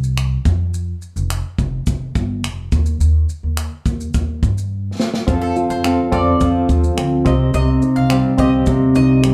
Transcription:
Already playing: C2
0.04 shaker
0.17 finger snap, shaker
0.45 F2, kick, shaker
0.74 shaker
1.02 shaker
1.16 F1, shaker
1.30 finger snap, shaker
1.59 F1, kick, shaker
1.86 F1, kick, shaker
2.15 G1, kick, shaker
2.44 F1, finger snap, shaker
2.72 D#2, kick, shaker
2.86 shaker
3.00 D#2, shaker
3.29 shaker
3.43 D#2
3.57 finger snap, shaker
3.86 D#2, kick, shaker
4.00 shaker
4.14 D#2, kick, shaker
4.43 G2, kick, shaker
4.58 shaker
5.00 snare
5.14 snare
5.27 F2 F3 C4 G#4 F5, kick, shaker
5.34 A4
5.41 A4
5.56 F4, shaker
5.70 F2 C5, shaker
5.84 C4 A4 F5, finger snap, shaker
6.12 F2 C4 A4 D5 F5, kick, shaker
6.41 F2 F3, kick, shaker
6.69 D#2 F4, kick, shaker
6.84 shaker
6.97 D2 C4, finger snap, shaker
7.25 C2 C3 C4 G4 D#5, finger snap, kick, shaker
7.54 C2 C3 D#5, shaker
7.82 D#4, shaker
7.96 C2 F5
8.10 G3 C4 G4 F5, finger snap, shaker
8.38 C2 C4 G4 D#5, kick, shaker
8.66 D#2 C3, kick, shaker
8.95 C2 D#4 D#5, shaker
9.23 G3, finger snap, shaker

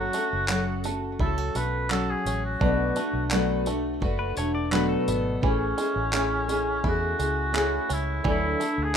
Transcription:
Already playing: F#3 A3 C#4 F#4 A4
0.13 A3 C#4 F#4 A4, tambourine
0.33 F#1
0.48 F#3 C#4 F#4 A4, clap
0.84 A3 C#4 F#4 A4, tambourine
1.19 C#2 F#3 C#4 E4 F#4 A4, kick
1.38 F#4
1.54 B1 A3 C#4 F#4 A4 B4, tambourine
1.90 F#3 C#4 F#4 A4, clap
2.10 G#4
2.26 A1 C#4, tambourine
2.45 F#4
2.59 B1 B2 D3 F#3 A3 D4 F#4 B4, kick
2.96 A3 D4 F#4 B4, tambourine
3.13 B1
3.30 B2 F#3 A3 D4 F#4 B4, clap
3.65 A3 D4 F#4 B4, tambourine
4.00 F#1 A3 D4 F#4 B4, kick
4.19 B4
4.35 E1 A3 D4 F#4 B4 C#5, tambourine
4.55 D5
4.71 B2 F#3 A3 D4 F#4 B4, clap
4.89 A4
5.08 G#1 B3, tambourine
5.41 A1 E3 A3 C#4 E4 G#4, kick
5.46 C#4
5.78 G#3 C#4 E4 G#4, tambourine
5.96 A1
6.12 A3 C#4 E4 G#4, clap
6.48 G#3 C#4 E4 G#4, tambourine
6.83 E2 A3 C#4 E4 G#4, kick
6.88 F#4
7.19 C#2 G#3 C#4 E4 G#4, tambourine
7.52 A3 C#4 E4 G#4, clap
7.89 C#2 C#4 E4, tambourine
8.24 D2 D3 E3 F#3 D4 E4 A4, kick
8.29 E4
8.60 A3 D4 E4 A4, tambourine
8.78 D2
8.83 G#4

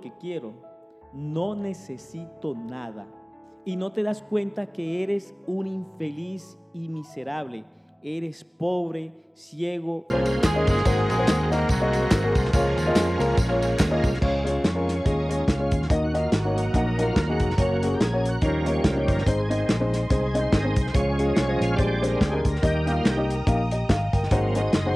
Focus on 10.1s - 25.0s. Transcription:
Already playing: C2 F3 G#3 A#3 C#4 F4 G#4 C5
10.12 A#3 C#4 G#4 C5
10.25 ride, tambourine
10.43 D#2 G#3 G#4, kick, snare, clap, ride, tambourine
10.55 A#3 C#4 G#4 D#5
10.67 G1 G#3 C4 D#4 G#4, kick, ride, tambourine
10.77 snare
10.85 G#1 G#2 G#3 A#3 C4 F#4 G#4 A#4 C5, kick, ride, tambourine
11.09 A#1 G#3 C4 D#4 G#4, ride, tambourine
11.18 A#3 F#4 G#4 C5
11.27 D#2, snare, clap, ride, tambourine
11.50 A#3 F#4 G#4 A#4 D#5, snare, ride, tambourine
11.69 C2 F#3 A#3 C4 F#4, kick, ride, tambourine
11.80 A#3 F#4 G#4 D#5
11.93 ride, tambourine
12.11 G#1, kick, snare, clap, ride, tambourine
12.24 A#3 F#4 G#4 A#4
12.35 C2 F3 G#3 A#3 F4, kick, ride, tambourine
12.45 snare
12.53 C#2 C#3 G#3 A#3 C#4 F4 G#4 A#4 C#5, kick, ride, tambourine
12.78 D#2, ride, tambourine
12.86 A#3 F4 G#4 D#5
12.95 F2, snare, clap, ride, tambourine
13.19 C#2 A#3 F4 G#4 A#4, ride, tambourine
13.37 A#1, kick, ride, tambourine
13.49 A#3 F4 G#4 C#5
13.62 ride, tambourine
13.79 D#2 D#5, kick, snare, clap, ride, tambourine
13.91 A#3 F4 G#4 D#5
14.02 C2 F5, kick, ride, tambourine
14.14 snare
14.21 C#2 C#3 F3 G#3 C#4 F4 C#5 F5 G#5 C#6, kick, crash
14.44 G#3 C#4 F4 C#5, closed hi-hat
14.64 F2, snare, closed hi-hat
14.75 G#3 C#4 F4 A#4
14.88 C#4, snare, closed hi-hat
15.05 D#2 G#3 C#4 D#4 F4 G#4, kick, closed hi-hat
15.29 G#3 C#4 F4 C#5, closed hi-hat
15.48 C#2 F4, kick, snare, closed hi-hat
15.59 G#3 C#4 F4 C#5
15.71 D#2, kick, closed hi-hat
15.82 snare
15.90 D#2 D#3 A#3 D#4 F#4 A#4 D#5 F#5 A#5, kick, closed hi-hat
16.04 F#4
16.14 A#3 D#4 F#4 D#5, closed hi-hat
16.18 F4
16.32 G#1 F#4, snare, closed hi-hat
16.44 A#3 D#4 F#4 C#5
16.56 F#3 A#3 D#4, closed hi-hat
16.74 A#1 A#3 D#4 F#4 F#5, kick, closed hi-hat
16.98 A#3 D#4 F#4 A#4, closed hi-hat
17.02 F4
17.16 D#2, kick, snare, closed hi-hat
17.28 A#3 D#4 F#4 G#4
17.40 F1, kick, closed hi-hat
17.50 snare
17.57 F#1 F#3 A#3 C#4 F#4 C#5, kick, closed hi-hat
17.82 A#3 C#4 F#4 G#4, closed hi-hat
17.94 G4
18.00 A#1 G#4, snare, closed hi-hat
18.13 A#3 C#4 F#4 C#5
18.25 F#4, closed hi-hat
18.42 D#2 D#3 F3 G3 A#3 C#4 D#4 G4 A#4 C#5 D#5 G5, kick, closed hi-hat
18.65 A#3 D#4 G4 C#5, closed hi-hat
18.72 C#5
18.84 C#2 A#4, kick, snare, closed hi-hat
18.96 A#3 D#4 F#4 G4 C#5
19.08 G1, kick, closed hi-hat
19.13 A#4
19.18 snare
19.25 G#1 G#2 G#3 C4 D#4 C5 G#5 C6, kick, closed hi-hat
19.40 G#4
19.49 D#3 G#3 C4 D#4 D#5, closed hi-hat
19.69 A#1, snare, closed hi-hat
19.80 G#3 C4 D#4 C5
19.93 snare, closed hi-hat
20.10 C2 G#3 C4 D#4 G#4 C5, kick, closed hi-hat
20.34 G#3 C4 D#4 D#5, closed hi-hat
20.39 C5
20.52 G#1 D#3 G#3 C4 D#5, kick, snare, closed hi-hat
20.63 G#3 C4 D#4 C5
20.76 C2, kick, closed hi-hat
20.81 C5
20.87 snare
20.94 C#2 C#3 F3 G#3 C#4 F4 C#5 F5 C#6, kick, closed hi-hat
21.18 G#3 C#4 F4 G#4, closed hi-hat
21.23 D#5
21.36 C2 C#5, snare, closed hi-hat
21.47 G#3 C#4 F4 C5 D#5
21.61 A#1 F5, snare, closed hi-hat
21.76 A#1 A#2 G3 G#3 C4 D4 G4 C5 D5 G5 C6, kick, closed hi-hat
22.01 G#3 D4 G4 A#4 C5, closed hi-hat
22.19 D2 G#4, kick, snare, closed hi-hat
22.32 G#3 D4 G4 A#4
22.45 D2 A#4, kick, closed hi-hat
22.55 snare
22.62 D#2 D#3 G3 A#3 D#4 G4 D#5 A#5 D#6, kick, closed hi-hat
22.86 A#3 D#4 G4 F5, closed hi-hat
22.92 F4
23.05 C2 G4, snare, closed hi-hat
23.17 A#3 D#4 G4 D#5
23.30 closed hi-hat
23.36 A#4
23.47 A#1 A#3 D#4 G4 F5, kick, closed hi-hat
23.71 G4 D#5, closed hi-hat
23.89 G#1 F5, kick, snare, closed hi-hat
24.13 G1 A#4 G5, kick, closed hi-hat
24.23 snare
24.30 G#1 G#2 F#3 G#3 A#3 C4 D#4 F#4 C5 F#5 G#5 C6, kick, closed hi-hat
24.55 G#3 D#4 F#4 C5 D#5, closed hi-hat
24.73 F#1, snare, closed hi-hat
24.85 G#3 D#4 F#4 C5

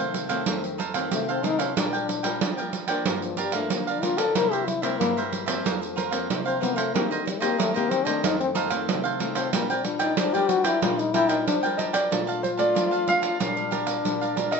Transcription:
Already playing: C3
0.00 D#3 A3 C4 A4 C5 F5
0.14 pandeiro
0.29 D#3 A3 C4 A4 C5 F5, pandeiro
0.46 F2 D#3 A3 C4 D#4 A4 C5 F5, pandeiro
0.64 muted cavaquinho stroke, pandeiro
0.78 D#4 A4 C5 F5, pandeiro
0.94 D#3 A3 C4 A4 C5 F5, pandeiro
1.11 C3 A3, pandeiro
1.29 C4 A4 C5 F5, pandeiro
1.43 D#3 A3 C4 D#4 A4 C5 F5, pandeiro
1.59 C#4 A4 C5 F5, pandeiro
1.76 A#2 G3 D4 F4 A#4 D5 G5, pandeiro
1.93 A#4 D5 G5, pandeiro
2.08 muted cavaquinho stroke, pandeiro
2.23 G3 D4 F4 A#4 D5 G5, pandeiro
2.41 F3 D4 A#4 D5 G5, pandeiro
2.57 G3 D4 F4 A#4 D5 G5, pandeiro
2.73 pandeiro
2.88 F3 A#3 D4 A#4 D5 G5, pandeiro
3.06 G2 G4 A#4 D5 F5, pandeiro
3.22 F3, muted cavaquinho stroke, pandeiro
3.37 G3 G4 A#4 D5 F5, pandeiro
3.52 F3 A3 A#3 D4 A#4 D5 F5, pandeiro
3.70 D3 A#3, pandeiro
3.87 D4 A#4 D5 F5, pandeiro
4.02 F3 A#3 D4 F4 G4 A#4 D5 F5, pandeiro
4.17 A4 A#4 D5 F5, pandeiro
4.35 C3 G3 A#3 E4 A#4 C5 E5, pandeiro
4.52 G4 A#4 C5 E5, pandeiro
4.66 E4, muted cavaquinho stroke, pandeiro
4.82 G3 A#3 C4 E4 A#4 C5 E5, pandeiro
4.99 G2 A#3 E4 A#4 C5 E5, pandeiro
5.17 G3 A#3 E4 A#4 C5 E5, pandeiro
5.33 pandeiro
5.46 F3 A#3 C4 A#4 C5 E5, pandeiro
5.64 F2 F4 A#4 C5 F5, pandeiro
5.82 muted cavaquinho stroke, pandeiro
5.96 F4 A#4 C5 F5, pandeiro
6.11 F3 A#3 C4 A#4 C5 F5, pandeiro
6.30 C3, pandeiro
6.45 C4 A#4 C5 F5, pandeiro
6.60 F3 A#3 B3 C4 F4 A#4 C5 F5, pandeiro
6.76 A3 A#4 C5 F5, pandeiro
6.93 D#3 A#3 C4 D#4 G4 A#4 C5 D#5, pandeiro
7.10 D3 A#4 C5 D#5, pandeiro
7.25 G3, muted cavaquinho stroke, pandeiro
7.40 A#3 C4 G4 A#4 C5 D#5, pandeiro
7.58 D#3 A3 D#4 A#4 C5 D#5, pandeiro
7.74 A#3 C4 G4 A#4 C5 D#5, pandeiro
7.90 C4, pandeiro
8.05 D#3 A3 C4 D4 A#4 C5 D#5, pandeiro
8.23 F2 D#4 A4 C5 F5, pandeiro
8.40 C4, muted cavaquinho stroke, pandeiro
8.55 D#4 A4 C5 F5, pandeiro
8.70 D#3 A3 C4 A4 C5 F5, pandeiro
8.88 C3, pandeiro
9.04 A4 C5 F5, pandeiro
9.19 D#3 A3 C4 D#4 A4 C5 F5, pandeiro
9.35 C4 A4 C5 F5, pandeiro
9.53 A#2 G3 A#3 D4 F4 A#4 D5 G5, pandeiro
9.70 C4 A#4 D5 G5, pandeiro
9.84 G3 D4 F4, muted cavaquinho stroke, pandeiro
9.99 D#4 A#4 D5 G5, pandeiro
10.17 F3 D4 A#4 D5 G5, pandeiro
10.34 G3 D4 F4 G4 A#4 D5 G5, pandeiro
10.49 F#4, pandeiro
10.64 E4 A#4 D5 G5, pandeiro
10.82 A#2 G3 D4 F4 A#4 D5 G5, pandeiro
10.99 D#4, muted cavaquinho stroke, pandeiro
11.13 G3 D4 E4 F4 A#4 D5 G5, pandeiro
11.29 D#4 A#4 D5 G5, pandeiro
11.46 F3 D4, pandeiro
11.63 G3 D4 F4 A#4 D5 G5, pandeiro
11.77 D4 A#4 D5 D#5 G5, pandeiro
11.93 A#4 D5 G5, pandeiro
12.11 A#2 A3 D4 F4 A#4 D5 F5 A5, pandeiro
12.27 D5 F5 A5, pandeiro
12.43 C5, muted cavaquinho stroke, pandeiro
12.57 A3 D4 F4 D5 F5 A5, pandeiro
12.74 F3 A#4 D5 F5 A5, pandeiro
12.91 D5 F5 A5, pandeiro
13.07 A3 D4 F4 F5, pandeiro
13.22 D5 F5 A5, pandeiro
13.40 A#2 G3 D4 F4 G4 A#4 D5 F5, pandeiro
13.56 G3 D4 F4, muted cavaquinho stroke, pandeiro
13.71 G4 A#4 D5 F5, pandeiro
13.87 A#4 D5 F5, pandeiro
14.05 A#2 G3 D4 F4, pandeiro
14.21 A#4 D5 F5, pandeiro
14.36 G3 D4 F4 G4 A#4 D5 F5, pandeiro
14.51 A#4 D5 D#5 F5, pandeiro

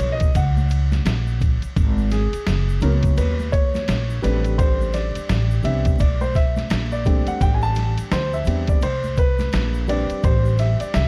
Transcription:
Already playing: F#3 A#3 B3 C#4 C#5
0.00 B1
0.12 D#5
0.20 kick, ride, shaker
0.35 C#2 F#5, kick, ride, high conga, shaker
0.57 high conga, shaker
0.70 ride, shaker
0.92 snare, ride, high conga, shaker
1.05 A#1, snare, hi-hat pedal, ride, shaker
1.27 shaker
1.41 kick, ride, low conga, shaker
1.62 muted upright bass stroke, ride, shaker
1.76 G#1, kick, ride, shaker
1.98 high conga, shaker
2.11 G#4, snare, ride, shaker
2.33 muted upright bass stroke, ride, shaker
2.47 F#1, snare, hi-hat pedal, ride, low conga, shaker
2.69 shaker
2.81 C#2 F#3 A#3 B3 C#4 A#4, ride, low conga, shaker
3.03 kick, ride, shaker
3.17 D#2 B4, ride, high conga, shaker
3.39 high conga, shaker
3.52 C#5, kick, ride, shaker
3.74 snare, ride, high conga, shaker
3.88 A#1, snare, hi-hat pedal, ride, shaker
4.10 shaker
4.22 A1 G3 A3 C4 D4 B4, ride, low conga, shaker
4.44 ride, shaker
4.58 C5, kick, ride, shaker
4.81 high conga, shaker
4.93 D5, snare, ride, shaker
5.15 muted upright bass stroke, ride, shaker
5.29 A1, snare, hi-hat pedal, ride, low conga, shaker
5.51 shaker
5.63 C2 G3 B3 C4 D4 E5, ride, low conga, shaker
5.85 kick, ride, shaker
5.99 B1 D5, kick, ride, high conga, shaker
6.21 C5, high conga, shaker
6.34 E5, kick, snare, ride, shaker
6.56 snare, ride, high conga, shaker
6.70 A#1, snare, hi-hat pedal, ride, shaker
6.91 D5, shaker
7.05 G3 A3 C4 D4, kick, ride, low conga, shaker
7.27 F#5, muted upright bass stroke, ride, high conga, shaker
7.41 A1 G5, kick, ride, shaker
7.54 G#5
7.62 A5, high conga, shaker
7.75 snare, ride, shaker
7.97 muted upright bass stroke, ride, shaker
8.11 D2 C5, snare, hi-hat pedal, ride, low conga, shaker
8.33 E5, shaker
8.45 E2 G3 B3 C4 D4, ride, low conga, shaker
8.67 D5, kick, ride, shaker
8.81 C2 C5, ride, high conga, shaker
9.04 high conga, shaker
9.16 B4, kick, ride, shaker
9.39 snare, ride, high conga, shaker
9.53 A#1, snare, hi-hat pedal, ride, shaker
9.74 shaker
9.88 G3 C4 D4 B4 D5, ride, low conga, shaker
10.09 muted upright bass stroke, ride, shaker
10.24 A1 C5, kick, ride, shaker
10.45 high conga, shaker
10.58 E5, snare, ride, shaker
10.80 D5, muted upright bass stroke, ride, shaker
10.94 C2 E5, snare, hi-hat pedal, ride, low conga, shaker

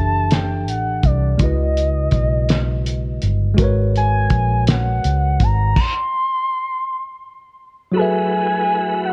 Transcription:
Already playing: F#1 E3 D4 G4 A4 E5 A5
0.31 G5, snare, closed hi-hat
0.68 A1 F#5, closed hi-hat
1.03 C2 D5, kick, closed hi-hat
1.36 C#3 G#3 E4, kick, closed hi-hat
1.40 C#2 F#4 B4 D#5
1.46 D#5
1.77 closed hi-hat
2.11 B1, kick, closed hi-hat
2.49 snare, closed hi-hat
2.86 closed hi-hat
3.22 G1, closed hi-hat
3.54 G#3 F#4, kick, closed hi-hat
3.59 G#1 A#4 B4
3.64 C#5
3.96 G#5, closed hi-hat
4.30 A#1, kick, closed hi-hat
4.67 F#5, snare, closed hi-hat
5.04 C#2, closed hi-hat
5.40 G#1 A#5, kick, closed hi-hat
5.76 C6, kick, crash
7.92 F#3 A3 E4 F#4 B4
7.96 G#4 A4 B4 G#5
8.02 E5
9.05 F#5

